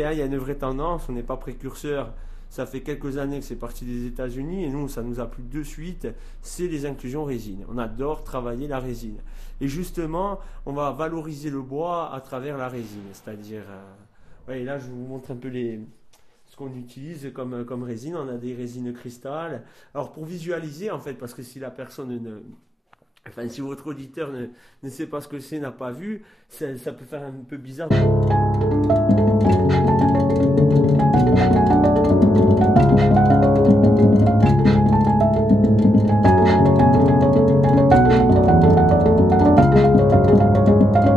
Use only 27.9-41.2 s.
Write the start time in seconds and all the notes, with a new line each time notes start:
Already playing: C#2 E5
27.90 G#2
28.02 A4
28.30 G#5
28.61 A4
28.71 D4
28.90 E5
29.09 G#2
29.17 A4
29.27 A3
29.44 F#2 G#5
29.59 A4
29.65 C#3
29.74 G#5
29.84 A3 A5
30.01 C#4 G#5
30.15 C#5
30.30 A4
30.40 C#3 C#4
30.57 D3 A3
30.72 A4
30.76 C#3
30.84 C#3
30.95 A3
30.99 G#5
31.14 B1 F#5
31.26 A4
31.32 F#2
31.41 F#5
31.51 A3
31.56 G#5
31.70 D4 F#5
31.84 D5
31.96 A4
32.04 D4
32.10 F#2
32.22 G#2 A3
32.36 F#2 A4
32.47 F#2
32.57 A3 F#5
32.75 C#2 F5
32.89 G#2 G#4
33.02 F5
33.11 G#3
33.16 F#5
33.30 C#4 F5
33.42 C#5
33.56 G#4
33.66 G#2 C#4
33.83 A2 G#3
33.98 G#4
34.03 G#2
34.13 G#2
34.22 G#3
34.27 F5
34.43 C#2 G#5
34.59 A4
34.65 G#2
34.75 G#5
34.86 A3
34.92 A5
35.07 G#5
35.21 E5
35.36 A4
35.51 G#2
35.64 A2 A3
35.79 A4
35.85 G#2
35.94 G#2
36.05 A3
36.09 G#5
36.24 F#2 G#5
36.38 A4
36.42 A3
36.50 G#5
36.59 C#3
36.65 C#5
36.79 B2 G#5
36.95 A4
37.00 C#3
37.08 G#5
37.22 C#5
37.35 A3 A4
37.50 C#3
37.64 G#5
37.73 C#4
37.77 C#5
37.91 B1 F#5
38.05 A4
38.11 A3
38.20 F#5
38.29 F#2
38.36 D5
38.48 E2 F#5
38.63 F#2 A4
38.77 F#5
38.91 D5
39.05 A3 A4
39.18 F#2
39.32 F#5
39.41 D4
39.46 D5
39.58 C#2 F5
39.72 G#3 G#4
39.84 F5
39.94 G#2
39.99 C#5
40.12 F#2 F5
40.28 G#4
40.33 G#2
40.40 F5
40.55 C#5
40.67 G#3 G#4
40.80 G#2
40.95 F5
41.04 C#4 C#5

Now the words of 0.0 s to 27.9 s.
Hein, il y a une vraie tendance, on n'est pas précurseur. Ça fait quelques années que c'est parti des États-Unis et nous, ça nous a plu de suite. C'est les inclusions résine. On adore travailler la résine. Et justement, on va valoriser le bois à travers la résine. C'est-à-dire, euh, ouais, là, je vous montre un peu les, ce qu'on utilise comme, comme résine. On a des résines cristal. Alors, pour visualiser, en fait, parce que si la personne ne, Enfin, si votre auditeur ne, ne sait pas ce que c'est, n'a pas vu, ça, peut faire un peu bizarre